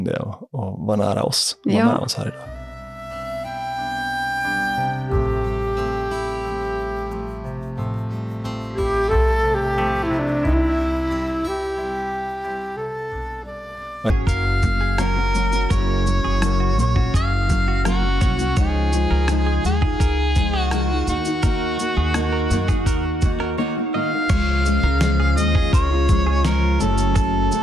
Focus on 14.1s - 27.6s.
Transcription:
Already playing: upright bass G#1
14.10 steel-string acoustic guitar F#3 A#3 C#4 F#4, clean electric guitar G#4
14.27 upright bass F#1, clean electric guitar A#4, harmonica F5, kick, shaker
14.62 steel-string acoustic guitar F#3 A#3 C#4 F#4, kick, shaker
14.81 clean electric guitar G#4
14.98 steel-string acoustic guitar F#2 C#3 F#3 A#3 C#4 F#4, harmonica A#4, clean electric guitar C#5, cross-stick, shaker
15.16 steel-string acoustic guitar F#3 A#3 C#4 F#4
15.34 steel-string acoustic guitar F#3 A#3 C#4 F#4, shaker
15.52 steel-string acoustic guitar F#3 A#3 C#4 F#4, shaker
15.70 upright bass F#1, steel-string acoustic guitar F#2 C#3 F#3 A#3 C#4 F#4, clean electric guitar A#4, harmonica C#5, kick, shaker
16.05 steel-string acoustic guitar F#3 A#3 C#4 F#4, shaker
16.24 upright bass F#1, clean electric guitar G#4
16.41 steel-string acoustic guitar F#2 C#3 F#3 A#3 C#4 F#4, cross-stick, shaker
16.60 clean electric guitar F#4
16.77 upright bass A#1, steel-string acoustic guitar F#3 A#3 C#4 F#4, harmonica C#5, shaker
16.96 steel-string acoustic guitar F#3 A#3 C#4 F#4, clean electric guitar F#4, kick
17.14 upright bass F#1, clean electric guitar G#4, harmonica F5, kick, shaker
17.49 steel-string acoustic guitar F#3 A#3 C#4 F#4, kick, shaker
17.68 clean electric guitar F#4
17.84 steel-string acoustic guitar F#2 C#3 F#3 A#3 C#4 F#4, harmonica F#4, clean electric guitar A#4, cross-stick, shaker
18.02 steel-string acoustic guitar F#3 A#3 C#4 F#4
18.21 upright bass C2, steel-string acoustic guitar F#3 A#3 C#4 F#4, clean electric guitar C#5, kick, shaker
18.38 steel-string acoustic guitar F#3 A#3 C#4 F#4, shaker
18.56 upright bass C#2, steel-string acoustic guitar C#3 F3 G#3 D#4 F4, harmonica G#4, clean electric guitar C#5, kick, shaker
18.92 steel-string acoustic guitar F3 G#3 D#4 F4, shaker
19.11 upright bass C#2, clean electric guitar A#4
19.28 steel-string acoustic guitar C#3 F3 G#3 D#4 F4, cross-stick, shaker
19.46 clean electric guitar G#4
19.64 upright bass D#2, steel-string acoustic guitar F3 G#3 D#4 F4, harmonica G#4, shaker
19.82 steel-string acoustic guitar G#3 D#4 F4, clean electric guitar G#4, kick
20.00 upright bass C#2, clean electric guitar A#4, kick, shaker
20.35 steel-string acoustic guitar F3 G#3 D#4 F4, kick, shaker
20.54 clean electric guitar G#4
20.59 harmonica F#4
20.71 steel-string acoustic guitar C#3 F3 G#3 D#4 F4, clean electric guitar A#4, cross-stick, shaker
20.89 steel-string acoustic guitar G#3 D#4 F4
21.07 upright bass D#2, steel-string acoustic guitar D#3 A#3 D#4 F#4, harmonica F#4, shaker
21.24 steel-string acoustic guitar A#3 D#4 F#4, shaker
21.43 steel-string acoustic guitar D#3 A#3 D#4 F#4, clean electric guitar A#4, kick, shaker
21.78 steel-string acoustic guitar D#3 A#3 D#4 F#4, shaker
21.97 upright bass D#2, clean electric guitar G#4
22.14 steel-string acoustic guitar D#3 A#3 D#4 F#4, cross-stick, shaker
22.32 clean electric guitar A#4
22.50 upright bass F#2, steel-string acoustic guitar D#3 A#3 D#4 F#4, shaker
22.68 steel-string acoustic guitar A#3 D#4 F#4, clean electric guitar G#4, kick, shaker
22.86 upright bass D#2, clean electric guitar A#4, kick, shaker
23.21 steel-string acoustic guitar D#3 A#3 D#4 F#4, kick, shaker
23.40 clean electric guitar A#4, cross-stick
23.58 steel-string acoustic guitar D#3 A#3 D#4 F#4, clean electric guitar C#5
23.76 steel-string acoustic guitar A#3 D#4 F#4
23.94 steel-string acoustic guitar D#3 A#3 D#4 F#4, clean electric guitar D#5, harmonica F5
24.12 steel-string acoustic guitar A#3 D#4 F#4
24.29 upright bass C#2, steel-string acoustic guitar C#3 F3 G#3 C#4 F4, brass ensemble C#3 G#3 F4, clean electric guitar C#5, kick, crash, shaker
24.65 steel-string acoustic guitar F3 G#3 C#4 F4, shaker
24.83 upright bass C#2, steel-string acoustic guitar G#3 C#4 F4, clean electric guitar A#4
25.01 steel-string acoustic guitar C#3 F3 G#3 C#4 F4, snare, shaker
25.20 clean electric guitar G#4
25.37 upright bass D#2, steel-string acoustic guitar F3 G#3 C#4 F4, harmonica D#5, shaker
25.55 steel-string acoustic guitar G#3 C#4 F4, clean electric guitar G#4, kick
25.73 upright bass C#2, clean electric guitar A#4, harmonica C#5, kick, shaker
25.90 steel-string acoustic guitar G#3 C#4 F4
26.08 steel-string acoustic guitar F3 G#3 C#4 F4, kick, shaker
26.25 steel-string acoustic guitar G#3 C#4 F4, clean electric guitar G#4
26.43 steel-string acoustic guitar C#3 F3 G#3 C#4 F4, harmonica A#4, clean electric guitar C#5, snare, shaker
26.79 upright bass F#1, steel-string acoustic guitar F#2 C#3 F#3 A3 C#4 A4, brass ensemble A3 F#4, harmonica A4, shaker
26.98 shaker
27.15 clean electric guitar A4, harmonica A4, kick, shaker
27.51 steel-string acoustic guitar F#3 A3 C#4 A4, shaker

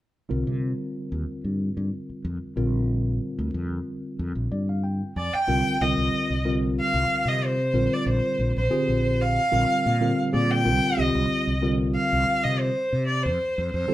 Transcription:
0.29 fretless electric bass C2, tine electric piano D3 G3 C4 F4 A#4
0.47 fretless electric bass C3
1.12 fretless electric bass D#2
1.44 fretless electric bass G2
1.77 fretless electric bass G2
2.10 muted fretless electric bass stroke
2.25 fretless electric bass F2
2.56 fretless electric bass A#1, tine electric piano D3 G3 C4 F4 A#4
3.39 fretless electric bass D2
3.54 fretless electric bass F2
4.19 fretless electric bass F2
4.35 fretless electric bass A#1
4.51 fretless electric bass G2, tine electric piano D5
4.69 tine electric piano F5
4.84 tine electric piano G5
5.16 fretless electric bass F2, violin D5, tine electric piano G#5
5.33 violin G5, muted fretless electric bass stroke
5.47 fretless electric bass C2, tine electric piano D3 G3 C4 F4 A#4
5.81 fretless electric bass C2, tine electric piano D3 G3 C4 F4 A#4, violin D#5
5.98 fretless electric bass C2
6.30 fretless electric bass C2
6.45 tine electric piano D3 G3 C4 F4 A#4
6.80 violin F5
6.94 fretless electric bass C2
7.09 muted fretless electric bass stroke
7.25 fretless electric bass C3, violin D#5
7.45 violin C5
7.74 fretless electric bass A#1, tine electric piano D3 G3 C4 F4 A#4
7.93 violin D5
8.06 fretless electric bass A#1, violin C5
8.39 fretless electric bass A#1
8.57 fretless electric bass A#1, violin C5
8.70 tine electric piano D3 C4 F4 G4 G#4
8.88 fretless electric bass A#1
9.22 violin F5
9.52 fretless electric bass A#1, tine electric piano D3 G3 C4 F4 A#4
9.86 fretless electric bass A#2
10.01 tine electric piano D3 G3 C4 F4 A#4
10.32 fretless electric bass A#2, tine electric piano D3 G3 C4 F4 G#4, violin D5
10.50 violin G5
10.65 fretless electric bass C2, tine electric piano D3 G3 C4 F4 A#4
10.97 fretless electric bass C2, tine electric piano D3 G3 C4 F4 G4, violin D#5
11.15 fretless electric bass C2
11.31 muted fretless electric bass stroke
11.47 fretless electric bass C2
11.62 tine electric piano D3 G3 C4 F4 A#4
11.95 violin F5
12.13 fretless electric bass C2
12.43 fretless electric bass C3, violin D#5
12.59 violin C5
12.93 fretless electric bass C3
13.07 violin D5
13.23 fretless electric bass F2, violin C5
13.58 fretless electric bass F2
13.72 fretless electric bass F2, violin C5
13.88 tine electric piano D3 G3 C4 F4 A4, muted fretless electric bass stroke

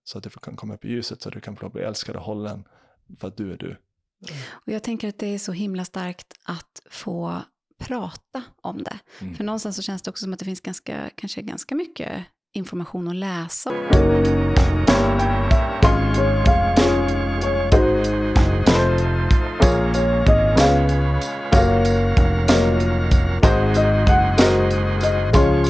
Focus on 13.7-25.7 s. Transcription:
Already playing: grand piano C#3 G#3 C#4 F4 B4, tonewheel organ F3 B3 C#4 G#4, felt piano F4 G#4 B4
13.90 fingered electric bass F#1, grand piano A#3 D#4 F#4 C#5, kick, closed hi-hat
13.94 tonewheel organ F#3 C#4 D#4 A4, felt piano C#4 D#4 A#4
14.02 tonewheel organ A#4
14.25 closed hi-hat
14.56 fingered electric bass F1, kick, snare, closed hi-hat
14.87 fingered electric bass G1, grand piano G2 A#3 E4 G4 C#5, tonewheel organ G3 C#4 E4 A#4, snare, closed hi-hat
15.19 grand piano G5, closed hi-hat
15.51 grand piano E5, kick, closed hi-hat
15.82 fingered electric bass G#1, grand piano G#2 G#3 C#4 F4 C6, tonewheel organ G#3 C#4 F4 C#5, kick, closed hi-hat
16.14 felt piano C#5, closed hi-hat
16.45 fingered electric bass F1, felt piano F5, kick, closed hi-hat
16.77 grand piano G#3 C#4 D#4 G#4, felt piano C#5, snare, closed hi-hat
16.81 felt piano F4, grand piano F4
17.08 closed hi-hat
17.41 felt piano C#5, closed hi-hat
17.72 fingered electric bass G#1, grand piano G#2 G#3 D#4 F#4 C5, tonewheel organ G#3 D#4 F#4 C5, felt piano C5, kick, closed hi-hat
17.76 felt piano D#4 F#4
18.04 closed hi-hat
18.36 fingered electric bass F#1, kick, snare, closed hi-hat
18.66 fingered electric bass F1, grand piano F3 A3 D#4 B4, tonewheel organ F3 A3 D#4 C5, snare, closed hi-hat
18.75 grand piano C5
18.98 closed hi-hat
19.31 kick, closed hi-hat
19.60 fingered electric bass A#1, grand piano A#2 A#3 F4 G#4 C#5, tonewheel organ G#3 C4 F4 A#4, kick, closed hi-hat, tambourine
19.69 tonewheel organ C#4
19.94 felt piano C#5, closed hi-hat, tambourine
20.27 fingered electric bass G#1, felt piano D#5, kick, closed hi-hat
20.55 fingered electric bass C#2, grand piano C#3 B3 D#4 G#4 C#5, tonewheel organ G#3 C#4 F4 B4, snare, closed hi-hat, tambourine
20.60 grand piano F4, felt piano G#4 B4 F5
20.89 closed hi-hat
21.22 closed hi-hat, tambourine
21.51 fingered electric bass F#1, tonewheel organ F#3 C#4 A#4 F5, grand piano A#3 F4 F#4 C#5, kick, closed hi-hat, tambourine
21.56 felt piano A#4 C#5 F5
21.85 closed hi-hat, tambourine
22.17 fingered electric bass F1, kick, closed hi-hat
22.48 grand piano F#3 A#3 F4 D#5, felt piano F4 A#4 C#5, snare, closed hi-hat, tambourine
22.80 closed hi-hat
23.11 kick, closed hi-hat, tambourine
23.43 fingered electric bass G#1, grand piano G#2 G#3 D#4 F#4 C5, tonewheel organ G#3 D#4 F#4 C5, kick, closed hi-hat, tambourine
23.74 felt piano D#5, closed hi-hat, tambourine
24.07 fingered electric bass F#1, felt piano F#5, kick, closed hi-hat
24.38 grand piano G#3 D#4 F#4 A#4, felt piano F#4 C5 D#5, snare, closed hi-hat, tambourine
24.71 closed hi-hat
25.01 felt piano D#5, closed hi-hat, tambourine
25.33 fingered electric bass C#2, grand piano F3 G#3 C#4 F4 C6, tonewheel organ G#3 C#4 F4 C#5, felt piano F4 G#4 C#5, kick, closed hi-hat, tambourine
25.64 closed hi-hat, tambourine

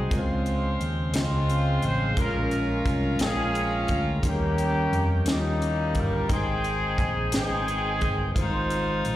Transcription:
Already playing: tine electric piano G#2 G#3 D#4 F#4 C5, tonewheel organ G#3 D#4 F#4 C5
0.10 fingered electric bass C#2, tine electric piano C#3 G#3 C4 F4 A#4, tonewheel organ C#3 G#3 D#4 C5, kick, closed hi-hat
0.14 horn section G#3 C4 F4
0.19 tonewheel organ F4, tine electric piano C5
0.46 closed hi-hat
0.80 fingered electric bass D#2, closed hi-hat
1.14 fingered electric bass C#2, tine electric piano C#3 G#3 F4 D#5, horn section G#3 C4 F4, snare, closed hi-hat
1.49 closed hi-hat
1.82 fingered electric bass A1, horn section C5, closed hi-hat
2.16 fingered electric bass A#1, tine electric piano A#2 G#3 C#4 F4 A#4, tonewheel organ G#3 C#4 F4 A4, horn section C#4 F4 A#4, kick, closed hi-hat
2.23 tonewheel organ A#4
2.51 closed hi-hat
2.85 fingered electric bass C2, kick, closed hi-hat
3.19 fingered electric bass A#1, tine electric piano G#3 C#4 F4 G5, horn section C#4 F4 G#4, snare, closed hi-hat
3.55 closed hi-hat
3.88 fingered electric bass D2, kick, closed hi-hat
4.22 fingered electric bass D#2, tonewheel organ D#3 A#3 C#4 F4, tine electric piano D#3 G3 C#4 D#4 G#4, horn section C#4, kick, closed hi-hat
4.26 horn section A#3 G4, tonewheel organ G4
4.31 tine electric piano A#4
4.58 closed hi-hat
4.92 fingered electric bass F2, closed hi-hat
5.26 fingered electric bass D#2, tine electric piano G3 C#4 D#4 E4, horn section G3 A#3 D#4, snare, closed hi-hat
5.34 tine electric piano F4
5.62 closed hi-hat
5.95 fingered electric bass G1, kick, closed hi-hat
5.99 horn section A#4
6.28 fingered electric bass G#1, tine electric piano G#2 G#3 D#4 A#4 G5, tonewheel organ D#3 G#3 C4 G5, horn section G#4, kick, closed hi-hat
6.32 horn section C4 D#4
6.38 tine electric piano C5
6.64 closed hi-hat
6.98 fingered electric bass A#1, kick, closed hi-hat
7.32 fingered electric bass G#1, tine electric piano G#3 D#4 B4 G5, horn section C4 D#4 G#4, snare, closed hi-hat
7.41 tine electric piano C5
7.68 closed hi-hat
8.01 fingered electric bass G1, kick, closed hi-hat
8.34 fingered electric bass G#1, tine electric piano G#2 G3 D#4 F4 C5, tonewheel organ D#3 G#3 C4 F4, kick, closed hi-hat
8.39 tine electric piano G#3, horn section D#4 F4 C5
8.70 closed hi-hat
9.04 fingered electric bass A#1, closed hi-hat

